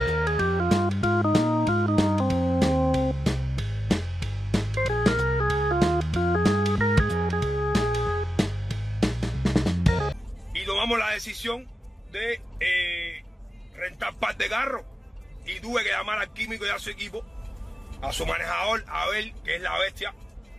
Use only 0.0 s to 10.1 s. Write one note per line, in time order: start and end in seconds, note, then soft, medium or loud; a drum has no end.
0.00 0.27 A#4 medium
0.07 0.38 D#2 medium
0.07 hi-hat pedal medium
0.27 0.39 G#4 medium
0.27 ride soft
0.39 0.70 F2 medium
0.39 0.59 G4 loud
0.39 kick soft
0.39 ride medium
0.60 0.89 F4 medium
0.71 1.02 G2 medium
0.71 kick soft
0.71 snare medium
0.71 hi-hat pedal medium
0.71 ride medium
0.91 ride soft
1.03 1.34 G#2 medium
1.03 1.21 F4 medium
1.03 kick soft
1.03 ride medium
1.24 1.69 D#4 medium
1.35 1.65 A#2 medium
1.35 kick soft
1.35 snare medium
1.35 hi-hat pedal medium
1.35 ride medium
1.66 1.97 G#2 medium
1.66 1.86 F4 medium
1.66 kick soft
1.66 ride medium
1.88 2.20 D#4 medium
1.98 2.29 G2 medium
1.98 kick soft
1.98 snare medium
1.98 hi-hat pedal soft
1.98 ride medium
2.18 3.11 C4 medium
2.18 ride soft
2.30 2.61 F2 medium
2.30 kick soft
2.30 ride medium
2.62 2.93 D#2 medium
2.62 kick soft
2.62 snare medium
2.62 hi-hat pedal medium
2.62 ride medium
2.94 3.25 C#2 medium
2.94 kick soft
2.94 ride medium
3.26 3.57 C2 medium
3.26 kick soft
3.26 snare medium
3.26 hi-hat pedal medium
3.26 ride medium
3.58 3.89 G#1 medium
3.58 kick soft
3.58 ride medium
3.90 4.21 F1 medium
3.90 kick soft
3.90 snare medium
3.90 hi-hat pedal medium
3.90 ride medium
4.22 4.53 G1 medium
4.22 kick soft
4.22 ride medium
4.54 4.85 G#1 medium
4.54 kick soft
4.54 snare medium
4.54 hi-hat pedal soft
4.54 ride medium
4.74 4.88 C5 medium
4.74 ride soft
4.86 5.17 A#1 medium
4.86 5.08 G#4 medium
4.86 kick soft
4.86 ride medium
5.06 5.40 A#4 medium
5.06 snare medium
5.06 ride medium
5.17 5.49 C2 medium
5.17 hi-hat pedal medium
5.40 5.72 G#4 medium
5.50 5.81 C#2 medium
5.50 kick soft
5.50 ride medium
5.71 6.00 F4 medium
5.81 6.13 D#2 medium
5.81 kick soft
5.81 snare medium
5.81 hi-hat pedal medium
5.81 ride medium
6.01 ride soft
6.14 6.45 F2 medium
6.14 6.36 F4 medium
6.14 kick soft
6.14 ride medium
6.35 6.75 G#4 medium
6.45 6.77 G2 medium
6.45 kick soft
6.45 snare medium
6.45 hi-hat pedal soft
6.45 ride medium
6.66 ride medium
6.78 7.09 G#2 medium
6.78 7.00 A#4 loud
6.78 kick soft
6.97 7.29 G#4 medium
6.97 kick medium
6.97 ride medium
7.09 7.41 F2 medium
7.09 hi-hat pedal medium
7.30 8.23 G#4 medium
7.30 ride soft
7.42 7.73 C#2 medium
7.42 kick soft
7.42 ride medium
7.75 8.06 A#1 medium
7.75 kick soft
7.75 snare medium
7.75 hi-hat pedal medium
7.75 ride medium
7.94 ride medium
8.07 8.38 F1 medium
8.07 kick soft
8.39 8.70 G1 medium
8.39 kick soft
8.39 snare medium
8.39 hi-hat pedal medium
8.39 ride medium
8.70 9.02 G#1 medium
8.70 kick soft
8.70 ride medium
9.02 9.34 A#1 medium
9.02 kick soft
9.02 snare medium
9.02 hi-hat pedal soft
9.02 ride medium
9.23 snare soft
9.23 ride soft
9.35 9.65 C2 medium
9.45 snare medium
9.56 snare medium
9.66 9.97 F2 medium
9.66 snare medium
9.66 hi-hat pedal soft
9.86 9.99 A#4 medium
9.86 kick medium
9.86 crash medium
9.98 10.12 C#2 medium
9.98 10.09 G#4 medium
9.98 kick soft